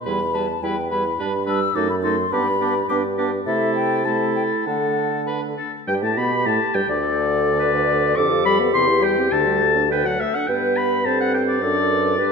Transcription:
0.06 E2 G3 E4 B4 B5
0.34 G3 E4 B4 A5
0.63 E2 G3 E4 B4 G5
0.91 G3 E4 B4 B5
1.19 G2 G3 D4 B4
1.46 G3 D4 B4 E6
1.75 F#2 A3 D#4 A4 D6
1.90 B5
2.03 A3 D#4 A4 C6
2.32 G2 B3 D4 G4 B5
2.61 B3 D4 G4
2.89 G2 B3 D4 G4 D6
3.17 B3 D4 G4
3.46 C3 A3 E4 A4 E5
3.75 G5
4.05 A3 E4 A4 A5
4.36 G5
4.66 D3 A3 D4 A4 F#5
5.27 B4
5.58 A4
5.87 G2 G3 G4 G5
6.02 A2 A3 A5
6.17 B2 B3 B5
6.46 A2 A3 A5
6.74 G2 G3 G5
6.88 D2 D3 D5
7.02 A4
7.59 B4
8.16 F2 D3 G4 A4 D6
8.31 F3
8.45 G3 B5
8.60 B3
8.73 E2 C3 G4 C6
8.89 E3
9.03 G3 G5
9.17 C4
9.32 D2 D3 A4 A5
9.47 G3
9.62 A3
9.76 D4
9.91 D3 F#4 B4 G5
10.06 F#3 F#5
10.20 A3 A4 E5
10.34 D4 F#5
10.47 G2 B3 B4 G5
10.77 B5
11.05 G2 C4 A4 C5 A5
11.20 F#5
11.34 G5
11.48 D5
11.62 F#2 D4 A4
11.91 B4
12.18 G2 D4 B4

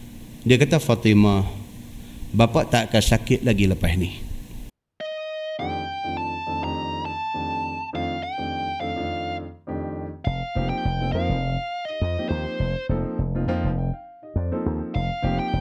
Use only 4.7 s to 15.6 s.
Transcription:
5.01 D#5
5.59 F2 D#3 A3 C4 D4 G4 G5
5.89 D4 G4
6.04 F2 D#3 A3 C4 D4 F4
6.17 A5
6.47 F2 D#3 A3 C4 D4 A4
6.62 F2 D#3 A3 C4 D4 G4 A#5
7.05 A5
7.34 F2 D#3 A3 C4 D4 G4
7.93 F2 D#3 A3 C4 D4 F4 F5
8.21 D4 A4 G5
8.38 F2 D#3 A3 C4 D4 G4
8.80 F2 D#3 A3 C4 D4 A4 F5
8.96 F2 D#3 A3 C4 D4 F4
9.67 F2 D#3 A3 C4 D4 G4
10.25 F1 F5
10.55 F1 F3 A#3 C4 D#4 G4
10.69 G5
10.85 F1
11.00 F3 A#3 C4 D#4 A4
11.12 F2 F3 A#3 C4 D#4 A#4 F5
11.29 F1
11.43 D#4 G4
11.85 D#4 D#5
11.90 G4
12.01 F2
12.18 F3 A#3 C4 D#4 G4
12.29 D#2 C5
12.60 F1
12.89 F1 F3 A#3 C4 D#4 A4
13.18 F1
13.35 F3 A#3 C4 D#4 F4
13.47 F2 F3 A#3 C4 D#4 F4 G5
13.64 F1 F5
13.77 D#4 F4 G5
13.94 F5
14.22 D#4 G4 D#5
14.36 F2 D5
14.52 F3 A#3 C4 D#4 A4 C5
14.66 D#2
14.95 F1 F5
15.22 F1 F3 A#3 C4 D#4 G4
15.39 G5
15.53 F1

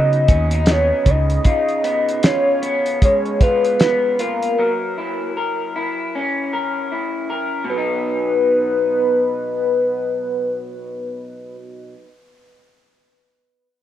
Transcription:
Already playing: C#3 F#3 B3 D#4 D#5
0.13 closed hi-hat
0.28 D#2 C#4, kick, closed hi-hat
0.51 D#4, closed hi-hat
0.66 B3, snare, closed hi-hat
0.71 C#5
1.06 C#2 C#3, kick, closed hi-hat
1.10 D#5
1.30 closed hi-hat
1.44 C#3 F4, kick, closed hi-hat
1.69 closed hi-hat
1.84 B3, closed hi-hat
2.09 closed hi-hat
2.23 F4 C#5, snare, closed hi-hat
2.62 B3, closed hi-hat
2.86 closed hi-hat
3.02 G#3 C#5, kick, closed hi-hat
3.25 closed hi-hat
3.41 F4 B4, kick, closed hi-hat
3.65 closed hi-hat
3.80 B3, snare, closed hi-hat
4.19 F4 A#4, closed hi-hat
4.43 closed hi-hat
4.59 F#3 A#4
4.98 E4
5.37 A#4
5.76 E4
6.15 C#4
6.53 A#4
6.92 E4
7.30 A#4
7.65 B2
7.69 F#3 B4
7.78 D#4

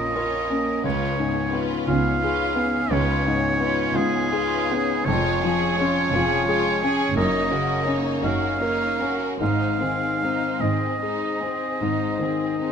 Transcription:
Already playing: A#1 F2 A#2 A#3 C#4 F4 A#4 D#5
0.14 C#4 F4 A#4 C#5
0.49 A#3 C#4 A#4
0.83 C#2 C#3 C#4 F4 B4 C#5
1.17 G#2 B3 C#4 G#4
1.52 B3 C#4 F4 B4
1.87 C#2 C#3 B3 C#4 F4 G#4 F5
2.21 C#4 F4 G#4 B4
2.54 B3 C#4 G#4
2.89 C#2 C#3 C#4 F4 B4 C#5
3.23 G#2 B3 C#4 G#4
3.59 B3 C#4 F4 B4
3.94 C#2 C#3 B3 C#4 F4 G#4
4.30 C#4 F4 G#4 B4
4.68 B3 G#4
4.72 C#4
5.05 F1 F2 G#3 F4 C#5
5.10 C#5
5.42 F3 C#4 G#4
5.47 G#4
5.77 G#3 C#4 F4 C#5
6.11 F1 C#4 G#4
6.15 F2 F4 G#4
6.45 G#3 F4 G#4
6.50 C#5
6.81 C#4 G#4
7.15 F#1 F#2 A#3 D#4 C#5 D#5
7.49 C#3 C#4 F#4 A#4
7.84 A#3 C#4 D#4 C#5
8.22 F#1 F#2 C#4 D#4 F#4 A#4 F5
8.60 A#3 D#4 A#4 C#5
8.99 C#4 F#4 A#4
9.39 G#1 G#2 G#3 D#4 C5 F5
9.79 D#3 C4 G#4
10.19 G#3 C4 D#4 C5
10.60 G#1 G#2 C4 D#4 G#4 D#5
11.00 G#3 D#4 G#4 C5
11.41 C4 G#4
11.80 G#1 G#2 G#3 D#4 C5
12.17 D#3 C4 G#4
12.21 C4
12.58 G#3 C4 D#4 C5

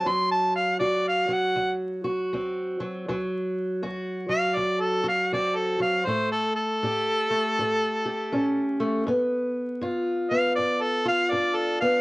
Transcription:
Already playing: F#4
0.06 D2 F#3 C6
0.32 A5
0.55 F5
0.79 D2 F#4 D5
1.08 F5
1.29 F#3
1.33 F#5
1.56 D2
2.04 F#4
2.33 D2 C4
2.80 F#3
3.08 D2 F#3
3.83 D2 F#4
4.29 F#3 F5
4.55 D2 D5
4.81 A4
5.04 F#4
5.08 F5
5.32 D2 C4 D5
5.56 A4
5.80 F#3 F5
6.05 A2 A3 C5
6.32 A4
6.56 A4
6.83 A2 G4
7.30 A3
7.59 A2
8.05 G4
8.32 A2 C#4
8.80 A3
9.07 G2 B3
9.81 G2 F4
10.31 B3 F5
10.56 G2 D5
10.81 A4
11.05 F4 F5
11.31 G2 D4 D5
11.55 A4
11.81 B3 F5

